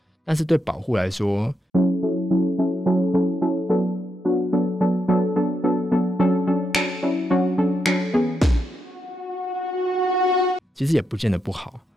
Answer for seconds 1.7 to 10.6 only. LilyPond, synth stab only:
\new Staff \with { instrumentName = "Synth stab" } { \time 4/4 \key fis \minor \tempo 4 = 108 <fis cis' e' a'>8 <fis cis' e' a'>8 <fis cis' e' a'>8 <fis cis' e' a'>8 <fis cis' e' a'>8 <fis cis' e' a'>8 <fis cis' e' a'>8 <fis b d' a'>8~ | <fis b d' a'>8 <fis b d' fis'>8 <fis b d' a'>8 <fis b d' a'>8 <fis b d' a'>8 <fis b d' a'>8 <fis b d' a'>8 <fis b d' a'>8 | <fis cis' d' a'>8 <fis cis' d' a'>8 <fis cis' d' a'>8 <fis cis' d' e'>8 <fis cis' d' fis'>8 <fis cis' d' a'>8 <fis cis' d' a'>8 <e b cis' gis'>8 | r1 | }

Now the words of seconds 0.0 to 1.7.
但是对保护来说，